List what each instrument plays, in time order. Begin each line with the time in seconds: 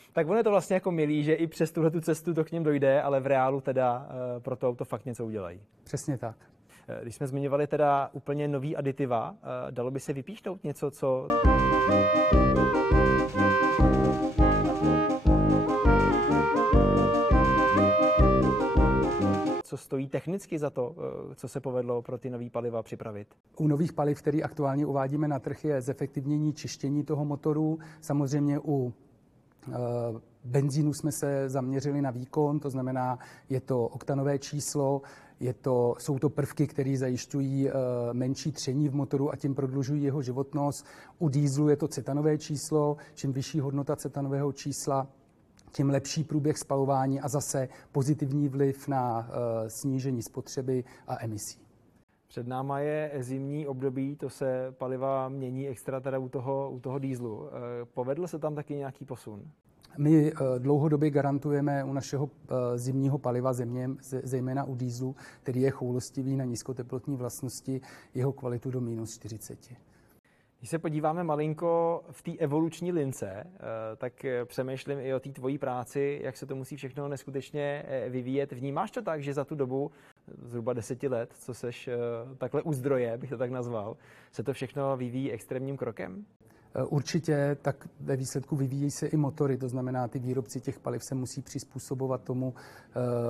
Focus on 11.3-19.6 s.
Already playing: alto saxophone A#4, flugelhorn D5
11.43 tuba C2, trombone C4, euphonium D#4, alto saxophone G4, flugelhorn C5, kick
11.57 snare
11.70 trombone C4, euphonium D#4, snare
11.79 snare
11.87 tuba G2, trombone C4, euphonium D#4, alto saxophone C5, flugelhorn D#5, snare
12.14 trombone C4, euphonium D#4, snare
12.32 tuba C2, trombone C4, euphonium D#4, alto saxophone G4, flugelhorn D5, kick
12.54 trombone C4, euphonium D#4, alto saxophone G#4, flugelhorn C5, snare
12.73 trombone C4, euphonium D#4, alto saxophone G4, flugelhorn A#4, snare
12.91 tuba C2, trombone C4, euphonium D#4, alto saxophone G4, flugelhorn C5, kick
13.04 snare
13.16 trombone C4, euphonium D#4, snare
13.27 snare
13.35 tuba G2, trombone C4, euphonium D#4, alto saxophone G4, flugelhorn C5, snare
13.49 snare
13.60 trombone C4, euphonium D#4, snare
13.71 snare
13.79 tuba C2, trombone C4, euphonium D#4, alto saxophone D#4, flugelhorn G4, kick
13.92 snare
14.02 trombone C4, euphonium D#4, snare
14.11 snare
14.20 trombone C4, euphonium D#4, snare
14.30 snare
14.37 tuba G#1, trombone C4, euphonium D#4, alto saxophone D#4, flugelhorn G#4, kick
14.50 snare
14.63 trombone C4, euphonium D#4, alto saxophone D#4, flugelhorn G4, snare
14.67 alto saxophone D4, flugelhorn F4
14.71 alto saxophone D#4, flugelhorn G4, snare
14.80 tuba D#2, trombone C4, alto saxophone D#4, euphonium D#4, flugelhorn G#4, snare
15.06 trombone C4, euphonium D#4, snare
15.25 tuba G#1, trombone C4, alto saxophone D#4, euphonium D#4, flugelhorn G#4, kick
15.47 trombone C4, euphonium D#4, snare
15.66 trombone C4, euphonium D#4, alto saxophone G#4, flugelhorn C5, snare
15.83 tuba G1, trombone A#3, euphonium D4, alto saxophone G4, flugelhorn A#4, kick
15.98 snare
16.09 trombone A#3, euphonium D4, alto saxophone F4, flugelhorn G#4, snare
16.21 snare
16.27 tuba D2, trombone A#3, euphonium D4, alto saxophone G4, flugelhorn A#4, snare
16.52 trombone A#3, euphonium D4, alto saxophone G#4, flugelhorn C5, snare
16.71 tuba G1, trombone A#3, euphonium D4, alto saxophone A#4, flugelhorn D5, kick
16.93 trombone A#3, euphonium D4, snare
17.12 trombone A#3, euphonium D4, snare
17.29 tuba C2, trombone C4, euphonium D#4, alto saxophone G4, flugelhorn C5, kick
17.43 snare
17.56 trombone C4, euphonium D#4, snare
17.66 snare
17.73 tuba G2, trombone C4, euphonium D#4, alto saxophone C5, snare
17.77 flugelhorn D#5
17.99 trombone C4, euphonium D#4, snare
18.17 tuba C2, trombone C4, euphonium D#4, alto saxophone G4, flugelhorn D5, kick
18.40 trombone C4, euphonium D#4, alto saxophone G#4, flugelhorn C5, snare
18.58 trombone C4, euphonium D#4, alto saxophone G4, flugelhorn A#4, snare
18.76 tuba C2, trombone C4, euphonium D#4, alto saxophone G4, flugelhorn A#4, kick
19.00 trombone C4, euphonium D#4, snare
19.04 alto saxophone F4, flugelhorn G#4
19.10 snare
19.19 tuba G2, trombone C4, euphonium D#4, flugelhorn G4, snare
19.23 alto saxophone D#4
19.32 snare
19.43 trombone C4, euphonium D#4, flugelhorn G#4, snare
19.49 alto saxophone F4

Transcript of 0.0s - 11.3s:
Tak ono je to vlastně jako milý, že i přes tuhle tu cestu to k něm dojde, ale v reálu teda uh, pro to auto fakt něco udělají. Přesně tak. Eh, když jsme zmiňovali teda úplně nový aditiva, eh, dalo by se vypíšnout něco, co,